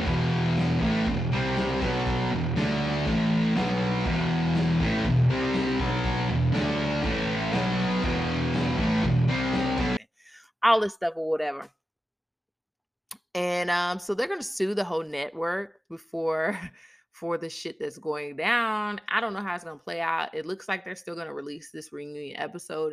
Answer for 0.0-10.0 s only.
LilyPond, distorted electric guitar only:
\new Staff \with { instrumentName = "Distorted electric guitar" } { \clef bass \time 4/4 \key e \minor \tempo 4 = 120 <e, b, e>4. <a, e a>8 <e, b,>8 <c g c'>4 <b, fis b>8~ | <b, fis b>8 <e, b,>8 <d a d'>4 <a, e a>4 <b, fis b>4 | <e, b, e>4. <a, e a>8 <e, b,>8 <c g c'>4 <b, fis b>8~ | <b, fis b>8 <e, b,>8 <d a d'>4 <a, e a>4 <b, fis b>4 |
<e, b, e>4. <a, e a>8 <e, b,>8 <c g c'>4 <b, fis b>8 | }